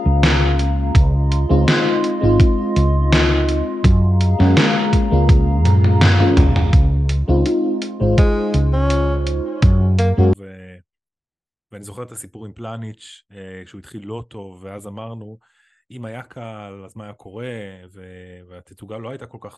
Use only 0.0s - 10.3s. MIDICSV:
0, 0, Header, 1, 6, 480
1, 0, Start_track
1, 0, Key_signature, -5, "major"
1, 0, Tempo, 722892
1, 632, Time_signature, 4, 2, 24, 8
1, 6863, End_track
2, 0, Start_track
2, 0, Title_t, "Ambient pad"
2, 0, Program_c, 0, 92
2, 0, Note_on_c, 0, 68, 79
2, 0, Note_on_c, 0, 77, 74
2, 0, Note_on_c, 0, 82, 89
2, 613, Note_off_c, 0, 77, 0
2, 614, Note_off_c, 0, 68, 0
2, 614, Note_off_c, 0, 82, 0
2, 633, Note_on_c, 0, 84, 91
2, 634, Note_on_c, 0, 65, 79
2, 634, Note_on_c, 0, 75, 74
2, 2533, Note_off_c, 0, 84, 0
2, 2534, Note_off_c, 0, 65, 0
2, 2534, Note_off_c, 0, 75, 0
2, 2553, Note_on_c, 0, 68, 79
2, 2553, Note_on_c, 0, 77, 75
2, 2553, Note_on_c, 0, 82, 90
2, 4453, Note_off_c, 0, 68, 0
2, 4453, Note_off_c, 0, 77, 0
2, 4453, Note_off_c, 0, 82, 0
2, 4468, Note_on_c, 0, 84, 85
2, 4469, Note_on_c, 0, 65, 77
2, 4470, Note_on_c, 0, 75, 71
2, 6371, Note_off_c, 0, 65, 0
2, 6371, Note_off_c, 0, 84, 0
2, 6372, Note_off_c, 0, 75, 0
2, 6394, Note_on_c, 0, 82, 86
2, 6395, Note_on_c, 0, 68, 75
2, 6395, Note_on_c, 0, 77, 73
2, 6863, Note_off_c, 0, 68, 0
2, 6863, Note_off_c, 0, 77, 0
2, 6863, Note_off_c, 0, 82, 0
2, 6863, End_track
3, 0, Start_track
3, 0, Title_t, "FM electric piano"
3, 0, Program_c, 1, 5
3, 0, Note_on_c, 1, 56, 93
3, 0, Note_on_c, 1, 58, 86
3, 0, Note_on_c, 1, 61, 84
3, 0, Note_on_c, 1, 65, 105
3, 613, Note_off_c, 1, 56, 0
3, 617, Note_off_c, 1, 58, 0
3, 620, Note_off_c, 1, 61, 0
3, 623, Note_off_c, 1, 65, 0
3, 992, Note_on_c, 1, 56, 99
3, 996, Note_on_c, 1, 60, 90
3, 999, Note_on_c, 1, 63, 88
3, 1002, Note_on_c, 1, 65, 109
3, 1092, Note_off_c, 1, 56, 0
3, 1094, Note_off_c, 1, 60, 0
3, 1095, Note_off_c, 1, 63, 0
3, 1097, Note_off_c, 1, 65, 0
3, 1106, Note_on_c, 1, 56, 85
3, 1109, Note_on_c, 1, 60, 79
3, 1113, Note_on_c, 1, 63, 76
3, 1116, Note_on_c, 1, 65, 94
3, 1445, Note_off_c, 1, 56, 0
3, 1447, Note_off_c, 1, 60, 0
3, 1449, Note_off_c, 1, 63, 0
3, 1450, Note_off_c, 1, 65, 0
3, 1466, Note_on_c, 1, 56, 95
3, 1472, Note_on_c, 1, 60, 84
3, 1480, Note_on_c, 1, 63, 88
3, 1486, Note_on_c, 1, 65, 106
3, 2532, Note_off_c, 1, 56, 0
3, 2535, Note_off_c, 1, 60, 0
3, 2539, Note_off_c, 1, 63, 0
3, 2542, Note_off_c, 1, 65, 0
3, 2911, Note_on_c, 1, 56, 100
3, 2914, Note_on_c, 1, 58, 87
3, 2918, Note_on_c, 1, 61, 87
3, 2921, Note_on_c, 1, 66, 104
3, 3001, Note_off_c, 1, 56, 0
3, 3002, Note_off_c, 1, 58, 0
3, 3004, Note_off_c, 1, 61, 0
3, 3006, Note_off_c, 1, 66, 0
3, 3029, Note_on_c, 1, 56, 97
3, 3032, Note_on_c, 1, 58, 87
3, 3035, Note_on_c, 1, 61, 89
3, 3037, Note_on_c, 1, 65, 106
3, 3366, Note_off_c, 1, 56, 0
3, 3368, Note_off_c, 1, 58, 0
3, 3370, Note_off_c, 1, 61, 0
3, 3371, Note_off_c, 1, 65, 0
3, 3388, Note_on_c, 1, 56, 91
3, 3394, Note_on_c, 1, 58, 84
3, 3400, Note_on_c, 1, 61, 90
3, 3406, Note_on_c, 1, 65, 101
3, 4088, Note_off_c, 1, 56, 0
3, 4091, Note_off_c, 1, 58, 0
3, 4094, Note_off_c, 1, 61, 0
3, 4097, Note_off_c, 1, 65, 0
3, 4113, Note_on_c, 1, 56, 84
3, 4116, Note_on_c, 1, 58, 76
3, 4119, Note_on_c, 1, 61, 75
3, 4122, Note_on_c, 1, 65, 90
3, 4456, Note_off_c, 1, 56, 0
3, 4457, Note_off_c, 1, 58, 0
3, 4459, Note_off_c, 1, 61, 0
3, 4460, Note_off_c, 1, 65, 0
3, 4834, Note_on_c, 1, 56, 89
3, 4838, Note_on_c, 1, 60, 78
3, 4840, Note_on_c, 1, 63, 78
3, 4843, Note_on_c, 1, 65, 99
3, 4933, Note_off_c, 1, 56, 0
3, 4934, Note_off_c, 1, 60, 0
3, 4936, Note_off_c, 1, 63, 0
3, 4937, Note_off_c, 1, 65, 0
3, 4950, Note_on_c, 1, 56, 75
3, 4954, Note_on_c, 1, 60, 70
3, 4957, Note_on_c, 1, 63, 71
3, 4960, Note_on_c, 1, 65, 85
3, 5287, Note_off_c, 1, 56, 0
3, 5289, Note_off_c, 1, 60, 0
3, 5291, Note_off_c, 1, 63, 0
3, 5292, Note_off_c, 1, 65, 0
3, 5311, Note_on_c, 1, 56, 89
3, 5317, Note_on_c, 1, 72, 83
3, 5325, Note_on_c, 1, 63, 80
3, 5330, Note_on_c, 1, 65, 97
3, 6375, Note_off_c, 1, 56, 0
3, 6378, Note_off_c, 1, 72, 0
3, 6381, Note_off_c, 1, 63, 0
3, 6384, Note_off_c, 1, 65, 0
3, 6752, Note_on_c, 1, 56, 87
3, 6755, Note_on_c, 1, 58, 82
3, 6760, Note_on_c, 1, 61, 82
3, 6762, Note_on_c, 1, 66, 100
3, 6842, Note_off_c, 1, 56, 0
3, 6843, Note_off_c, 1, 58, 0
3, 6845, Note_off_c, 1, 61, 0
3, 6847, Note_off_c, 1, 66, 0
3, 6863, End_track
4, 0, Start_track
4, 0, Title_t, "Tenor saxophone"
4, 0, Program_c, 2, 66
4, 5432, Note_on_c, 2, 56, 88
4, 5722, Note_off_c, 2, 56, 0
4, 5796, Note_on_c, 2, 61, 86
4, 6082, Note_off_c, 2, 61, 0
4, 6632, Note_on_c, 2, 58, 83
4, 6713, Note_off_c, 2, 58, 0
4, 6761, Note_on_c, 2, 58, 69
4, 6832, Note_off_c, 2, 58, 0
4, 6863, End_track
5, 0, Start_track
5, 0, Title_t, "Fretless electric bass"
5, 0, Program_c, 3, 35
5, 37, Note_on_c, 3, 37, 96
5, 588, Note_off_c, 3, 37, 0
5, 630, Note_on_c, 3, 37, 98
5, 950, Note_off_c, 3, 37, 0
5, 997, Note_on_c, 3, 37, 101
5, 1085, Note_off_c, 3, 37, 0
5, 1479, Note_on_c, 3, 32, 79
5, 1565, Note_off_c, 3, 32, 0
5, 1832, Note_on_c, 3, 37, 80
5, 2390, Note_off_c, 3, 37, 0
5, 2551, Note_on_c, 3, 42, 100
5, 2870, Note_off_c, 3, 42, 0
5, 2918, Note_on_c, 3, 42, 101
5, 3005, Note_off_c, 3, 42, 0
5, 3399, Note_on_c, 3, 37, 83
5, 3753, Note_off_c, 3, 37, 0
5, 3753, Note_on_c, 3, 42, 86
5, 4189, Note_off_c, 3, 42, 0
5, 4232, Note_on_c, 3, 37, 102
5, 4361, Note_off_c, 3, 37, 0
5, 4361, Note_on_c, 3, 30, 89
5, 4446, Note_off_c, 3, 30, 0
5, 4472, Note_on_c, 3, 37, 93
5, 4791, Note_off_c, 3, 37, 0
5, 4839, Note_on_c, 3, 37, 92
5, 4925, Note_off_c, 3, 37, 0
5, 5317, Note_on_c, 3, 32, 75
5, 5405, Note_off_c, 3, 32, 0
5, 5671, Note_on_c, 3, 37, 74
5, 6230, Note_off_c, 3, 37, 0
5, 6391, Note_on_c, 3, 42, 92
5, 6710, Note_off_c, 3, 42, 0
5, 6757, Note_on_c, 3, 42, 92
5, 6844, Note_off_c, 3, 42, 0
5, 6863, End_track
6, 0, Start_track
6, 0, Title_t, "Drums"
6, 155, Note_on_c, 9, 38, 113
6, 155, Note_on_c, 9, 42, 72
6, 221, Note_off_c, 9, 38, 0
6, 221, Note_off_c, 9, 42, 0
6, 394, Note_on_c, 9, 42, 60
6, 461, Note_off_c, 9, 42, 0
6, 630, Note_on_c, 9, 36, 113
6, 634, Note_on_c, 9, 42, 76
6, 697, Note_off_c, 9, 36, 0
6, 700, Note_off_c, 9, 42, 0
6, 874, Note_on_c, 9, 42, 66
6, 940, Note_off_c, 9, 42, 0
6, 1114, Note_on_c, 9, 38, 108
6, 1114, Note_on_c, 9, 42, 76
6, 1181, Note_off_c, 9, 38, 0
6, 1181, Note_off_c, 9, 42, 0
6, 1354, Note_on_c, 9, 42, 63
6, 1420, Note_off_c, 9, 42, 0
6, 1590, Note_on_c, 9, 36, 109
6, 1595, Note_on_c, 9, 42, 75
6, 1657, Note_off_c, 9, 36, 0
6, 1661, Note_off_c, 9, 42, 0
6, 1833, Note_on_c, 9, 42, 60
6, 1900, Note_off_c, 9, 42, 0
6, 2074, Note_on_c, 9, 38, 111
6, 2074, Note_on_c, 9, 42, 75
6, 2140, Note_off_c, 9, 38, 0
6, 2140, Note_off_c, 9, 42, 0
6, 2314, Note_on_c, 9, 42, 61
6, 2380, Note_off_c, 9, 42, 0
6, 2551, Note_on_c, 9, 36, 117
6, 2553, Note_on_c, 9, 42, 78
6, 2617, Note_off_c, 9, 36, 0
6, 2619, Note_off_c, 9, 42, 0
6, 2792, Note_on_c, 9, 42, 66
6, 2859, Note_off_c, 9, 42, 0
6, 2920, Note_on_c, 9, 38, 35
6, 2987, Note_off_c, 9, 38, 0
6, 3032, Note_on_c, 9, 38, 116
6, 3032, Note_on_c, 9, 42, 81
6, 3099, Note_off_c, 9, 38, 0
6, 3099, Note_off_c, 9, 42, 0
6, 3271, Note_on_c, 9, 36, 59
6, 3273, Note_on_c, 9, 42, 66
6, 3338, Note_off_c, 9, 36, 0
6, 3339, Note_off_c, 9, 42, 0
6, 3512, Note_on_c, 9, 36, 112
6, 3514, Note_on_c, 9, 42, 79
6, 3578, Note_off_c, 9, 36, 0
6, 3581, Note_off_c, 9, 42, 0
6, 3753, Note_on_c, 9, 42, 61
6, 3753, Note_on_c, 9, 48, 59
6, 3820, Note_off_c, 9, 42, 0
6, 3820, Note_off_c, 9, 48, 0
6, 3880, Note_on_c, 9, 48, 56
6, 3947, Note_off_c, 9, 48, 0
6, 3993, Note_on_c, 9, 38, 114
6, 3993, Note_on_c, 9, 42, 78
6, 3993, Note_on_c, 9, 47, 78
6, 4060, Note_off_c, 9, 38, 0
6, 4060, Note_off_c, 9, 42, 0
6, 4060, Note_off_c, 9, 47, 0
6, 4119, Note_on_c, 9, 47, 74
6, 4186, Note_off_c, 9, 47, 0
6, 4232, Note_on_c, 9, 36, 57
6, 4232, Note_on_c, 9, 42, 62
6, 4232, Note_on_c, 9, 45, 91
6, 4298, Note_off_c, 9, 36, 0
6, 4299, Note_off_c, 9, 42, 0
6, 4299, Note_off_c, 9, 45, 0
6, 4358, Note_on_c, 9, 45, 91
6, 4425, Note_off_c, 9, 45, 0
6, 4472, Note_on_c, 9, 36, 111
6, 4472, Note_on_c, 9, 42, 75
6, 4538, Note_off_c, 9, 36, 0
6, 4538, Note_off_c, 9, 42, 0
6, 4711, Note_on_c, 9, 42, 66
6, 4778, Note_off_c, 9, 42, 0
6, 4952, Note_on_c, 9, 42, 75
6, 5019, Note_off_c, 9, 42, 0
6, 5191, Note_on_c, 9, 42, 65
6, 5258, Note_off_c, 9, 42, 0
6, 5432, Note_on_c, 9, 36, 106
6, 5432, Note_on_c, 9, 42, 76
6, 5498, Note_off_c, 9, 36, 0
6, 5498, Note_off_c, 9, 42, 0
6, 5670, Note_on_c, 9, 42, 62
6, 5737, Note_off_c, 9, 42, 0
6, 5910, Note_on_c, 9, 42, 74
6, 5977, Note_off_c, 9, 42, 0
6, 6152, Note_on_c, 9, 42, 63
6, 6219, Note_off_c, 9, 42, 0
6, 6390, Note_on_c, 9, 42, 77
6, 6391, Note_on_c, 9, 36, 115
6, 6456, Note_off_c, 9, 42, 0
6, 6457, Note_off_c, 9, 36, 0
6, 6630, Note_on_c, 9, 42, 66
6, 6697, Note_off_c, 9, 42, 0
6, 6863, End_track
0, 0, End_of_file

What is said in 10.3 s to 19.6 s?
ו... ואני זוכר את הסיפור עם פלניץ', אה, שהוא התחיל לא טוב, ואז אמרנו, אם היה קל, אז מה היה קורה, ו... והתצוגה לא הייתה כל כך